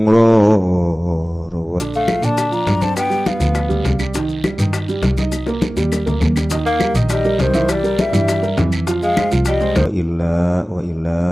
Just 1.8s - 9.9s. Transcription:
Already playing: double bass A#1, upright piano D3 D4
1.93 tenor saxophone A3, flute F5, high conga, maracas
2.07 upright piano F3 F4, high bongo, high conga, short guiro, claves, maracas
2.21 double bass A#2, upright piano D3 D4, tenor saxophone D4, flute A5, high conga, short guiro, maracas
2.37 high bongo, high conga, long guiro, claves, maracas
2.51 upright piano F3 F4, tenor saxophone D4, flute A#5, high conga, maracas
2.66 double bass G2, high bongo, low bongo, high conga, short guiro, maracas
2.79 tenor saxophone C4, upright piano D4 D5, flute A5, high conga, short guiro, maracas
2.96 tenor saxophone B3, flute G5, high bongo, high conga, long guiro, claves, maracas
3.10 upright piano G3 G4, high bongo, high conga, maracas
3.26 tenor saxophone B3, flute F5, high bongo, high conga, short guiro, maracas
3.38 double bass D2, upright piano F3 F4, high bongo, high conga, short guiro, maracas
3.55 high bongo, high conga, long guiro, claves, maracas
3.69 double bass D2, upright piano G3 G4, high bongo, high conga, maracas
3.84 double bass C2, high bongo, low bongo, high conga, short guiro, maracas
3.99 upright piano G3 G4, short guiro, claves, maracas
4.14 upright piano D#3 D#4, high bongo, high conga, long guiro, maracas
4.29 high conga, maracas
4.44 upright piano G3 G4, high bongo, high conga, short guiro, claves, maracas
4.58 double bass G2, upright piano D#3 D#4, high conga, short guiro, maracas
4.73 high bongo, high conga, long guiro, claves, maracas
4.88 upright piano G3 G4, high conga, maracas
5.02 double bass C2, high bongo, low bongo, high conga, short guiro, maracas
5.17 upright piano D#4 D#5, high conga, short guiro, maracas
5.32 high bongo, high conga, long guiro, claves, maracas
5.46 upright piano A#3 A#4, high bongo, high conga, maracas
5.61 high bongo, high conga, short guiro, maracas
5.76 double bass D#2, upright piano G3 G4, high bongo, high conga, short guiro, maracas
5.92 low bongo, high conga, long guiro, claves, maracas
6.06 double bass D2, upright piano A#3 A#4, low bongo, high conga, maracas
6.20 double bass D#2, low bongo, high conga, short guiro, maracas
6.35 upright piano G3 G4, low bongo, high conga, short guiro, claves, maracas
6.50 upright piano D#3 D#4 D#5, high bongo, high conga, long guiro, maracas
6.66 tenor saxophone A#3, flute F5, high conga, maracas
6.79 upright piano G3 G4 A#4, high bongo, high conga, short guiro, claves, maracas
6.95 double bass A#1, upright piano D#3 D#4 D#5, high conga, short guiro, maracas
7.09 tenor saxophone G3, flute D#5, high bongo, high conga, long guiro, claves, maracas
7.24 upright piano G3 G4 A#4, high conga, maracas
7.39 double bass C2, tenor saxophone D#3, flute C5, high bongo, low bongo, high conga, short guiro, maracas
7.54 upright piano E3 E4 E5, high conga, short guiro, maracas
7.68 tenor saxophone G3, flute D5, high bongo, high conga, long guiro, claves, maracas
7.83 upright piano G3 G4 A#4, high bongo, high conga, maracas
7.98 tenor saxophone G3, flute E5, high bongo, high conga, short guiro, maracas
8.12 double bass G2, upright piano E3 E4 E5, high bongo, high conga, short guiro, maracas
8.28 high bongo, high conga, long guiro, claves, maracas
8.42 upright piano G3 G4 A#4, high bongo, high conga, maracas
8.57 double bass F2, upright piano E3 E4 E5, high bongo, low bongo, high conga, short guiro, maracas
8.72 high conga, short guiro, claves, maracas
8.87 upright piano F3 F4 F5, high bongo, high conga, long guiro, maracas
9.02 tenor saxophone G#3, flute F5, high conga, maracas
9.16 upright piano G#3 G#4 C5, high bongo, high conga, short guiro, claves, maracas
9.31 double bass C2, upright piano F3 F4 F5, high conga, short guiro, maracas
9.45 tenor saxophone G3, flute D#5, high bongo, high conga, long guiro, claves, maracas
9.60 upright piano G#3 G#4 C5, high conga, maracas
9.75 double bass D2, tenor saxophone D#3, flute C5, high bongo, low bongo, high conga, short guiro, maracas

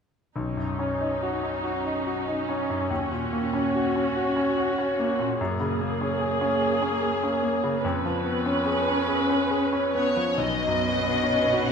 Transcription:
0.36 grand piano B1, viola section C#4 D#4
0.57 grand piano F#2
0.79 grand piano C#4
1.01 grand piano D#4
1.23 grand piano F#4
1.44 grand piano D#4
1.63 grand piano F#4
1.85 grand piano D#4
2.07 grand piano F#4
2.27 grand piano D#4
2.49 grand piano C#4
2.70 grand piano F#2
2.90 grand piano D#2, viola section F#4
3.12 grand piano A#2
3.33 grand piano A#3
3.53 grand piano C#4
3.75 grand piano F#4
3.96 grand piano C#4
4.16 grand piano F#4
4.36 grand piano C#4
4.57 grand piano F#4
4.78 grand piano C#4
4.99 grand piano A#3
5.19 grand piano A#2
5.39 grand piano F#2, viola section A#3 G#4
5.60 grand piano C#3
5.81 grand piano A#3
6.01 grand piano C#4
6.21 grand piano G#4
6.41 grand piano C#4
6.62 grand piano G#4
6.82 grand piano C#4
7.03 grand piano G#4
7.23 grand piano C#4
7.43 grand piano A#3
7.64 grand piano C#3
7.83 grand piano F2, viola section C#4 B4
8.05 grand piano F3
8.25 grand piano B3
8.46 grand piano C#4
8.66 grand piano G#4
8.88 grand piano C#4
9.08 grand piano G#4
9.30 grand piano C#4
9.50 grand piano G#4
9.73 grand piano C#4
9.95 grand piano B3, violin section C#5
10.16 grand piano F3
10.38 grand piano B1, cello section B2, viola section C#4 B4, violin section D#5
10.67 grand piano F#2
10.95 grand piano B3
11.23 grand piano C#4
11.53 grand piano F#4
11.68 violin section F#5

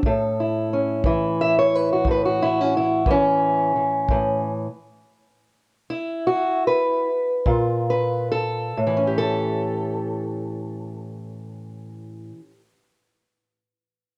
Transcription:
0.03 steel-string acoustic guitar A2 A4, kick
0.40 steel-string acoustic guitar E4
0.73 steel-string acoustic guitar C#4
1.04 steel-string acoustic guitar E3 E4, kick
1.41 steel-string acoustic guitar E5
1.59 steel-string acoustic guitar C#5
1.75 steel-string acoustic guitar B4
1.93 steel-string acoustic guitar F#4
2.05 steel-string acoustic guitar A2, kick
2.11 steel-string acoustic guitar B4
2.25 steel-string acoustic guitar F#4
2.42 steel-string acoustic guitar E4
2.61 steel-string acoustic guitar C#4
2.77 steel-string acoustic guitar E4
3.06 steel-string acoustic guitar E3, kick
3.11 steel-string acoustic guitar C#4
3.76 steel-string acoustic guitar E3
4.09 steel-string acoustic guitar A2 E3, kick
5.90 steel-string acoustic guitar E4
6.27 steel-string acoustic guitar F#4
6.67 steel-string acoustic guitar B4
7.46 steel-string acoustic guitar A#2 F4, kick
7.90 steel-string acoustic guitar B4
8.32 steel-string acoustic guitar A4
8.77 steel-string acoustic guitar A2
8.87 steel-string acoustic guitar E3
8.97 steel-string acoustic guitar C#4
9.07 steel-string acoustic guitar G4
9.18 steel-string acoustic guitar A4

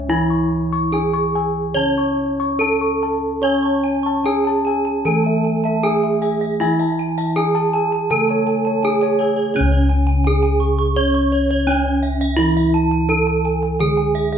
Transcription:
Already playing: kettle gongs C#2
0.09 bronze metallophone E3 E4, kettle gongs E4 G#5
0.30 kettle gongs C#6
0.73 kettle gongs C#6
0.92 kettle gongs D4 G#5, bronze metallophone G#4
1.14 kettle gongs C#6
1.35 kettle gongs G#5
1.74 kettle gongs C#3 A5, bronze metallophone C#4 C#5
1.98 kettle gongs C#6
2.40 kettle gongs C#6
2.59 kettle gongs D4 A5, bronze metallophone A4
2.81 kettle gongs C#6
3.03 kettle gongs A5
3.42 bronze metallophone C#4 C#5 C#6, kettle gongs C#5 G#5
3.63 kettle gongs A5, bronze metallophone C#6
3.84 bronze metallophone G#5
4.03 kettle gongs A5, bronze metallophone C#6
4.24 kettle gongs D4 G#5, bronze metallophone G#4 G#5
4.45 bronze metallophone G#5, kettle gongs A5
4.65 kettle gongs G#5, bronze metallophone A5
4.85 bronze metallophone A5
5.05 kettle gongs E3 G#5, bronze metallophone A3 A4 A5
5.24 kettle gongs E5, bronze metallophone A5
5.45 bronze metallophone G#5
5.64 kettle gongs E5, bronze metallophone A5
5.83 kettle gongs D4 G#5, bronze metallophone G#4 G#5
6.03 kettle gongs E5, bronze metallophone G#5
6.22 bronze metallophone E5, kettle gongs G#5
6.41 bronze metallophone E5
6.60 bronze metallophone E3 E4 E5, kettle gongs E4 G#5
6.79 bronze metallophone E5, kettle gongs A5
6.99 bronze metallophone G#5
7.18 bronze metallophone E5, kettle gongs A5
7.36 kettle gongs D4 G#5, bronze metallophone G#4 G#5
7.55 bronze metallophone G#5, kettle gongs A5
7.73 kettle gongs G#5, bronze metallophone A5
7.92 bronze metallophone A5
8.10 kettle gongs C#3 G#5, bronze metallophone A3 A4 A5
8.29 kettle gongs C#5, bronze metallophone A5
8.47 bronze metallophone G#5
8.65 kettle gongs C#5, bronze metallophone A5
8.83 kettle gongs D4 G#5, bronze metallophone G#4 G#5
9.01 kettle gongs C#5, bronze metallophone G#5
9.19 bronze metallophone C#5, kettle gongs G#5
9.36 bronze metallophone C#5
9.54 bronze metallophone C#3 C#4 C#5, kettle gongs C#4
9.60 kettle gongs C#2
9.72 bronze metallophone C#5
9.89 bronze metallophone G#5
10.07 bronze metallophone G#5
10.24 kettle gongs D4, bronze metallophone G#4 G#5
10.43 bronze metallophone G#5
10.60 bronze metallophone C#6
10.79 bronze metallophone C#6
10.96 bronze metallophone C#4 C#5 C#6
11.14 bronze metallophone C#6
11.32 bronze metallophone C#5
11.51 bronze metallophone C#5
11.67 bronze metallophone C#4 C#5, kettle gongs D4
11.85 bronze metallophone C#5
12.03 bronze metallophone E5
12.21 bronze metallophone E5
12.37 bronze metallophone E3 E4 E5, kettle gongs E4
12.57 bronze metallophone E5
12.74 bronze metallophone A5
12.91 bronze metallophone A5
13.08 kettle gongs D4, bronze metallophone A4 A5
13.27 bronze metallophone A5
13.45 bronze metallophone G#5
13.63 bronze metallophone G#5
13.80 kettle gongs D3, bronze metallophone G#3 G#4 G#5
13.97 bronze metallophone G#5
14.15 bronze metallophone E5
14.33 bronze metallophone E5

